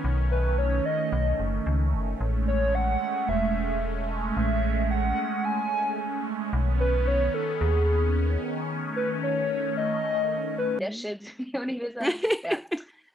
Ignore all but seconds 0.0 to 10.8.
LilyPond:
<<
  \new Staff \with { instrumentName = "Soft synth lead" } { \time 4/4 \key b \mixolydian \tempo 4 = 111 r8 b'8 cis''8 dis''4. r4 | r8 cis''8 fis''4 e''4. r8 | e''4 fis''4 gis''4. r8 | r8 b'8 cis''8 a'8 gis'4. r8 |
r8 b'8 cis''4 dis''4. b'8 | }
  \new Staff \with { instrumentName = "Analog synth pad" } { \time 4/4 \key b \mixolydian << { <dis cis'>1 | <gis cis'>1~ | <gis cis'>1 | <dis cis'>1~ |
<dis cis'>1 | } \\ { a1~ | a1~ | a1 | b1 |
a1 | } >> }
  \new Staff \with { instrumentName = "FM bass" } { \clef bass \time 4/4 \key b \mixolydian b,,4. r8 b,,8 fis,,8 cis,8 fis,,8 | a,,4. r8 e,,2 | a,,4. r2 r8 | b,,4. r8 dis,4. r8 |
r1 | }
>>